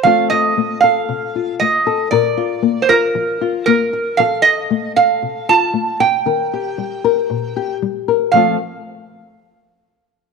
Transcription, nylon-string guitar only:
\new Staff \with { instrumentName = "Nylon-string guitar" } { \time 4/4 \key f \mixolydian \tempo 4 = 116 << { <a c' f' a'>8 f'4 a'4 f'4 a'8 | bes'8 f'4 f'4 f'4 r8 | a'4. a'4 f'4. | bes'8 g'4 bes'4 g'4 bes'8 |
<a c' f' a'>8 r2. r8 | } \\ { f4 a4 c4 a4 | bes,4 bes4 f4 bes4 | f4 a4 c4 a4 | ees4 g4 bes,4 g4 |
f8 r2. r8 | } >> }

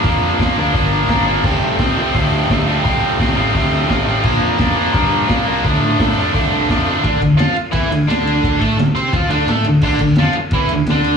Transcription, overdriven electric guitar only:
\new Staff \with { instrumentName = "Overdriven electric guitar" } { \clef bass \time 4/4 \key d \minor \tempo 4 = 172 <bes, f bes d'>4 <bes, f bes d'>8 <bes, f bes d'>8 <bes, f bes d'>4 <bes, f bes d'>8 <bes, f bes d'>8 | <f, c f a c'>4 <f, c f a c'>8 <f, c f a c'>8 <f, c f a c'>4 <f, c f a c'>8 <f, c f a c'>8 | <f, c f a c'>4 <f, c f a c'>8 <f, c f a c'>8 <f, c f a c'>4 <f, c f a c'>8 <f, c f a c'>8 | <bes, f bes d'>4 <bes, f bes d'>8 <bes, f bes d'>8 <bes, f bes d'>4 <bes, f bes d'>8 <bes, f bes d'>8 |
<d f a d'>4 <d f a d'>8 <d f a d'>8 <d f a d'>4 <d f a d'>8 <d f a d'>8 | <d d'>8 d8 <f f'>8 r8 <e e'>8 d8 <d d'>4~ | <d d'>8 <a a'>8 d8 <c' c''>8 <f f'>8 <d d'>8 <a a'>8 d8 | <d d'>8 d8 <f f'>8 r8 <e e'>8 d8 <d d'>4 | }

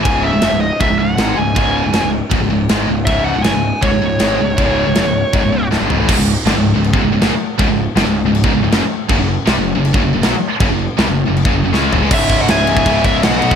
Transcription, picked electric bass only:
\new Staff \with { instrumentName = "Picked electric bass" } { \clef bass \time 4/4 \key cis \minor \tempo 4 = 159 cis,,8. cis,,16 fis,,16 cis,,8 r16 cis,,16 cis,,16 cis,,8 gis,,8 cis,,8 | cis,,8. cis,,16 fis,,16 cis,,8 r16 cis,,16 cis,,16 cis,,8 gis,,8 cis,,8 | cis,,8. cis,,16 fis,,16 cis,,8 r16 cis,,16 cis,,16 cis,,8 gis,,8 cis,,8 | cis,,8. cis,,16 fis,,16 cis,,8 r16 cis,,16 cis,,16 cis,,8 d,,16 g,,16 cis,,16 a,,16 |
cis,,16 cis,,8 r16 g,,16 cis,,8 cis,,8 cis,,16 cis,,16 cis,,16 fis,,16 r8. | cis,,16 cis,,8 r16 g,,16 cis,,8 cis,,8 cis,,16 cis,,16 cis,,16 fis,,16 r8. | fis,,16 fis,,8 r16 bis,,16 fis,,8 fis,,8 fis,,16 fis,,16 fis,,16 b,,16 r8. | fis,,16 fis,,8 r16 bis,,16 fis,,8 fis,,8 fis,,16 fis,,16 fis,,16 cis,8 fis,,16 cis,16 |
cis,,4 cis,,4 cis,,8 cis,,8 b,,8 b,,8 | }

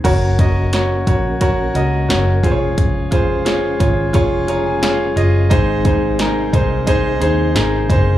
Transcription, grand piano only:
\new Staff \with { instrumentName = "Grand piano" } { \time 4/4 \key des \major \tempo 4 = 88 << { r1 | r2 r8 bes''16 aes''16 f''8 ees''8 | aes,4. r2 r8 | } \\ { <ges' bes' des''>8 <ges' bes' ees''>8 <ges' bes' des''>8 <ges' bes' des''>8 <ges' bes' des''>8 <ges' bes' ees''>8 <ges' bes' des''>8 <f' aes' c'' des''>8~ | <f' aes' c'' des''>8 <f' aes' c''>8 <f' aes' des''>8 <f' aes' des''>8 <f' aes' des''>8 <f' aes' des''>8 <f' aes' des''>8 <f' aes'>8 | <ees' aes' c''>8 <ees' aes' c''>8 <ees' aes' bes'>8 <ees' aes' c''>8 <ees' aes' c''>8 <ees' aes' c''>8 <ees' aes' bes'>8 <ees' aes' c''>8 | } >> }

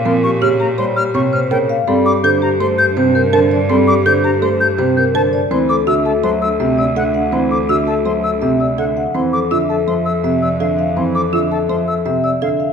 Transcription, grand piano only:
\new Staff \with { instrumentName = "Grand piano" } { \clef bass \time 5/4 \key f \major \tempo 4 = 165 f8 r8 des8 r8 g8 r8 c8 r8 des8 r8 | g8 r8 d8 r8 a8 r8 c8 r8 d8 r8 | g8 r8 d8 r8 a8 r8 c8 r8 d8 r8 | e8 r8 d8 r8 fis8 r8 c8 r8 d8 r8 |
e8 r8 d8 r8 fis8 r8 c8 r8 d8 r8 | e8 r8 d8 r8 f8 r8 c8 r8 d8 r8 | e8 r8 d8 r8 f8 r8 c8 r8 d8 r8 | }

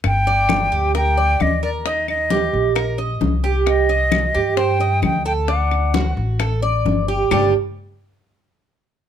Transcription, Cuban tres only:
\new Staff \with { instrumentName = "Cuban tres" } { \time 4/4 \key g \minor \tempo 4 = 132 r8 d''4 g'8 bes'8 d''4 bes'8 | ees'4 g'4 bes'8 ees''4 g'8~ | g'8 ees''4 g'8 c''8 ees''4 a'8 | d'4 fis'4 a'8 d''4 g'8 |
<g d' g'>8 r2. r8 | }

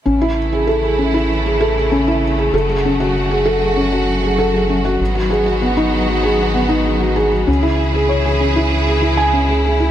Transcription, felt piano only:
\new Staff \with { instrumentName = "Felt piano" } { \time 4/4 \key a \lydian \tempo 4 = 97 cis'16 e'16 r16 gis'16 a'16 gis'16 cis'16 e'16 r16 gis'16 a'16 gis'16 cis'16 e'16 r16 gis'16 | a'16 gis'16 cis'16 fis'16 r16 gis'16 a'16 gis'16 cis'16 fis'16 r16 gis'16 a'16 gis'16 cis'16 fis'16 | r16 fis'16 gis'16 fis'16 b16 dis'16 r16 fis'16 gis'16 fis'16 b16 dis'16 r16 fis'16 gis'16 fis'16 | cis'16 e'16 r16 gis'16 cis''16 gis'16 cis'16 e'16 r16 gis'16 e'16 gis''16 cis'16 gis'16 gis'16 e'16 | }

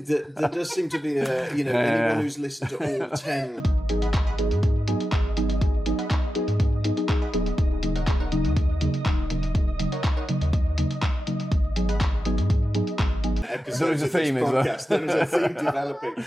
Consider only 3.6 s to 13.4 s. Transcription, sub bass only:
\new Staff \with { instrumentName = "Sub bass" } { \clef bass \time 4/4 \key aes \dorian \tempo 4 = 122 aes,,4.~ aes,,16 aes,4 r16 aes,,4~ | aes,,8. r4 aes,4 r8. ees,,16 r16 | ees,,4.~ ees,,16 ees,4 r16 ees,,4~ | ees,,8. r4 ees,4 r4 r16 |
aes,,4.~ aes,,16 aes,4 r16 aes,,4 | }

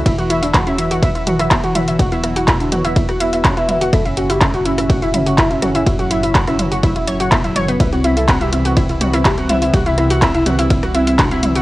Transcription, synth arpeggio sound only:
\new Staff \with { instrumentName = "Synth arpeggio sound" } { \time 4/4 \key fis \phrygian \tempo 4 = 124 <e' e''>16 <fis' fis''>16 <e' e''>16 <e' e''>16 <fis' fis''>16 <e' e''>16 <e' e''>16 <fis' fis''>16 <e' e''>16 <e' e''>16 <fis' fis''>16 <e' e''>16 <e' e''>16 <fis' fis''>16 <e' e''>16 <e' e''>16 | <fis' fis''>16 <e' e''>16 <e' e''>16 <fis' fis''>16 <e' e''>16 <e' e''>16 <fis' fis''>16 <e' e''>16 <e' e''>16 <fis' fis''>16 <e' e''>16 <e' e''>16 <fis' fis''>16 <e' e''>16 <e' e''>16 <fis' fis''>16 | <e' e''>16 <e' e''>16 <fis' fis''>16 <e' e''>16 <e' e''>16 <fis' fis''>16 <e' e''>16 <e' e''>16 <fis' fis''>16 <e' e''>16 <e' e''>16 <fis' fis''>16 <e' e''>16 <e' e''>16 <fis' fis''>16 <e' e''>16 | <e' e''>16 <fis' fis''>16 <e' e''>16 <e' e''>16 <fis' fis''>16 <e' e''>16 <e' e''>16 <fis' fis''>16 <e' e''>16 <e' e''>16 <cis'' cis'''>16 <fis' fis''>16 <e' e''>16 <e' e''>16 <cis'' cis'''>16 <b b'>16 |
<e' e''>16 <fis' fis''>16 <e' e''>16 <e' e''>16 <fis' fis''>16 <e' e''>16 <e' e''>16 <fis' fis''>16 <e' e''>16 <e' e''>16 <fis' fis''>16 <e' e''>16 <e' e''>16 <fis' fis''>16 <e' e''>16 <e' e''>16 | <fis' fis''>16 <e' e''>16 <e' e''>16 <fis' fis''>16 <e' e''>16 <e' e''>16 <fis' fis''>16 <e' e''>16 <e' e''>16 <fis' fis''>16 <e' e''>16 <e' e''>16 <fis' fis''>16 <e' e''>16 <e' e''>16 <fis' fis''>16 | }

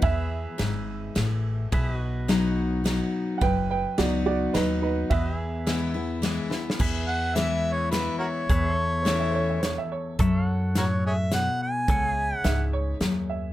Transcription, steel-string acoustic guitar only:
\new Staff \with { instrumentName = "Steel-string acoustic guitar" } { \clef bass \time 3/4 \key e \major \tempo 4 = 106 << { r2. | r4 <fis b dis' fis'>4 <fis b dis' fis'>4 | r4 <fis b dis' fis'>4 <fis b dis' fis'>4 | r4 <e gis b e'>8 <b e'>8 <e gis b e'>8 <b e'>8 |
r4 <e gis b e'>4 <e gis b e'>4 | r4 <e a cis' e'>4 r4 | r2. | r2. | } \\ { e,4 gis,4 a,4 | b,2 r4 | fis,2 r4 | e,2 r4 |
e,2 r4 | e,2 e,4 | fis,4 a,4 b,4 | cis4 gis,4 fis,4 | } >> }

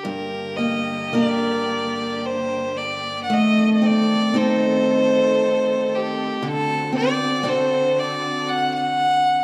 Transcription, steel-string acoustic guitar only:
\new Staff \with { instrumentName = "Steel-string acoustic guitar" } { \time 3/4 \key g \minor \tempo 4 = 58 g,8 bes8 <bes d' bes'>2 | a8 c'8 <c' ees' a'>2 | d8 c'8 <c' d' a'>2 | }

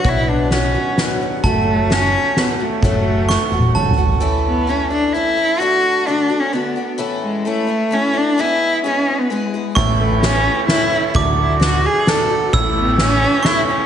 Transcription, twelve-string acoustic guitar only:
\new Staff \with { instrumentName = "Twelve-string acoustic guitar" } { \time 3/4 \key a \major \tempo 4 = 130 <b, fis b d' fis' cis''>4 <b d' fis' cis''>8 <b d' fis' cis''>8 <b d' fis' cis''>8 <b d' fis' cis''>8 | <fis, cis fis a cis' fis'>4 <fis a cis' fis'>4 <fis a cis' fis'>8 <fis a cis' fis'>8 | <fis, cis fis a cis' fis'>4 <fis a cis' fis'>8 <fis a cis' fis'>8 <fis a cis' fis'>8 <fis a cis' fis'>8 | <a, e a cis' e'>4 <e a cis' e'>8 <a cis' e'>8 <e a cis' e'>8 <a cis' e'>8 |
<d a d' fis'>4 <d a d' fis'>8 <a d' fis'>8 <d a d' fis'>8 <a d' fis'>8 | <a, e a cis' e'>4 <e a cis' e'>8 <a cis' e'>8 <e a cis' e'>8 <a cis' e'>8 | <gis b e' gis'>4 <gis b e' gis'>4 <gis b e' gis'>8 <b e' gis'>8 | <a, e a cis' e'>4 <e a cis' e'>4 <e a cis' e'>8 <a cis' e'>8 |
<d a d' fis'>4 <d a d' fis'>8 <a d' fis'>8 <d a d' fis'>8 <a d' fis'>8 | <a, e a cis' e'>4 <e a cis' e'>8 <a cis' e'>8 <e a cis' e'>8 <a cis' e'>8 | }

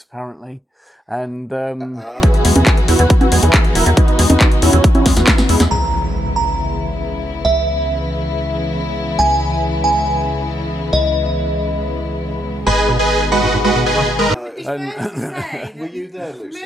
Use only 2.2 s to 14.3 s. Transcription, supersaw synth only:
\new Staff \with { instrumentName = "Supersaw synth" } { \time 4/4 \key cis \dorian \tempo 4 = 138 <gis' b' e'' gis''>8 r16 <gis' b' e'' gis''>8 r16 <fis' b' fis''>8 r16 <fis' b' fis''>16 r16 <gis' b' e'' gis''>8 r16 <ais' e'' fis'' ais''>16 r16 | <dis' fis' b' dis''>8 r16 <dis' fis' b' dis''>8 r16 <cis' e' fis' cis''>8 r16 <cis' e' fis' cis''>16 r16 <b e' fis' b'>8 r16 <gis b e' gis'>16 r16 | r1 | r1 |
r1 | r1 | <gis' b' dis'' gis''>8 r16 <gis' b' dis'' gis''>8 r16 <fis' b' dis'' fis''>8 r16 <fis' b' dis'' fis''>16 r16 <gis' b' dis'' gis''>8 r16 <ais' b' dis'' ais''>16 r16 | }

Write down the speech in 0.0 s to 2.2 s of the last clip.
apparently, and um,